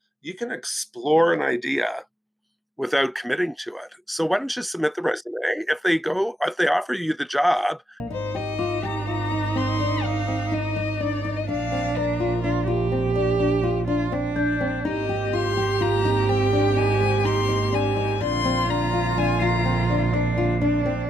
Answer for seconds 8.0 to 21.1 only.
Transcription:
8.10 G#1 D#4 C5
8.35 G4 D#5
8.59 F4 D6
8.83 G4 A#5
9.07 F4 A#5
9.32 D#4
9.55 C4 C6
9.80 D4
10.04 D#4 F5
10.28 C4
10.52 D#4 D#5
10.76 D#4
11.00 D4 D5
11.25 D#4
11.36 D#5
11.47 A#1 D4 F5
11.72 C4
11.96 D4 A#4
12.20 F4
12.43 D4 F4
12.67 F4 G4
12.92 C4
13.15 D4
13.40 D4
13.63 F4
13.88 D4 F4
14.12 C4 D4
14.36 D4 G6
14.61 C4
14.84 G#1 G#3 A#3 C4 D#4 G4 D#5
15.09 G4
15.33 F4 C6
15.57 G4
15.81 F4 A#5
16.05 D#4
16.29 C4 G5
16.53 D4
16.77 D#4 G#5
17.01 C4
17.25 D#4 C6
17.49 D#4
17.72 D4 G#5
17.97 D#4
18.20 A#1 D3 D4 F4 C6
18.45 C4
18.69 D4 A#5
18.93 F4
19.17 D4 G#5
19.39 F4 A#5 C7
19.65 C4
19.90 D4
20.13 D4
20.38 F4
20.61 D4
20.86 C4

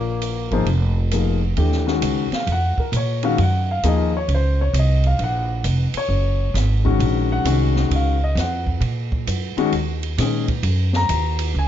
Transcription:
Already playing: A#1 A#2 A#3
0.22 hi-hat pedal, ride
0.51 G#1 F3 A#3 D#4 G#4 C5, ride
0.65 F1, ride
1.11 F3 A#3 D#4 G#4 A#4, cross-stick, hi-hat pedal, ride
1.57 D#2 E3 A3 D4 G4, ride
1.72 snare
1.86 D#3 G#3 C#4 F#4, snare
2.02 C#2, hi-hat pedal, ride
2.31 F5, muted upright bass stroke, snare, ride
2.47 F2, ride
2.52 F#5
2.77 A#4, muted upright bass stroke, kick
2.92 A#2, hi-hat pedal, ride
2.96 C#5
3.23 D#3 G#3 C#4 F#4 F5, ride
3.38 F#2, ride
3.43 F#5
3.71 F5
3.83 D#2 F3 A#3 D#4 G#4, hi-hat pedal, ride
3.88 D#5
4.17 C#5
4.28 C#2, ride
4.35 C5
4.61 C#5
4.73 C2, hi-hat pedal, ride
4.79 D#5
5.04 F5, ride
5.19 A#1, ride
5.24 F#5
5.64 F1, hi-hat pedal, ride
5.94 C#5, muted upright bass stroke, ride
6.08 F#1
6.54 G#1, snare, hi-hat pedal, ride
6.85 D#3 G#3 C#4 F#4, kick
6.99 A#1, ride
7.32 F#5
7.44 C2 D#3 G#3 C#4 F#4, hi-hat pedal, ride
7.76 snare
7.90 C#2, ride
7.95 F5
8.24 D#5
8.35 F2 F#5, snare, hi-hat pedal, ride
8.67 kick
8.80 A#2, ride
9.12 kick
9.27 F#2, hi-hat pedal, ride
9.56 D#3 G#3 C#4 F#4, muted upright bass stroke, ride
9.72 D#2, ride
10.03 ride
10.18 A#2 D#3 G#3 C#4 G#4, snare, hi-hat pedal, ride
10.48 kick, ride
10.63 F#2, ride
10.93 A#5, snare
11.09 D#2, hi-hat pedal, ride
11.39 ride
11.54 C#2
11.59 G#5

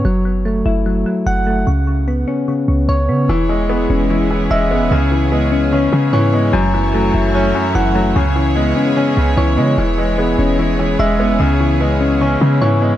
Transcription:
0.05 F#1 F#3
0.25 F#3
0.45 A3
0.66 F#1 E4
0.86 F#3
1.06 F#3
1.26 F#1 F#5
1.47 A3
1.67 C#2 C#3
1.87 C#3
2.08 B3
2.28 C#4
2.48 C#3
2.68 C#2 C#3
2.89 C#2 C#5
3.09 C#3 B3
3.29 E1 E3 B3 E4 G#4 C#5
3.49 E3 G#3
3.69 G#3 B3
3.90 E1 C#4
4.10 E3 E4
4.30 E3
4.50 E1 G#3 E5
4.71 F#1 G#3 B3
4.82 E1
4.91 C#2 C#3
5.11 C#3 E3
5.32 G#3 B3
5.52 C#4
5.72 C#3 C#4
5.93 C#3
6.13 G#2 E3 C#5
6.33 G#3 B3
6.53 F#1 F#2 F#3 A3 F#4
6.74 E3 F#3
6.94 F#3 A3
7.14 F#1 E4
7.35 F#3 C#4
7.55 F#2 F#3
7.75 F#1 E3 F#5
7.95 F#3 A3
8.15 C#2 C#3 B3 G#4
8.36 C#3 E3
8.55 G#3 B3
8.76 C#4
8.97 C#3 C#4
9.17 C#2 C#3
9.37 C#2 E3 C#5
9.57 C#3 G#3 B3
9.78 E1 E3 B3 G#4
9.98 E3 G#3
10.18 G#3 B3
10.39 E1 C#4
10.59 E3 E4
10.79 E3
10.99 E1 G#3 E5
11.20 F#1 G#3 B3
11.30 E1
11.40 C#2 C#3 E4
11.60 C#3 E3
11.80 G#3 B3
12.01 C#4
12.21 C#3 C#4
12.41 C#3
12.62 G#2 E3 C#5
12.82 G#3 B3

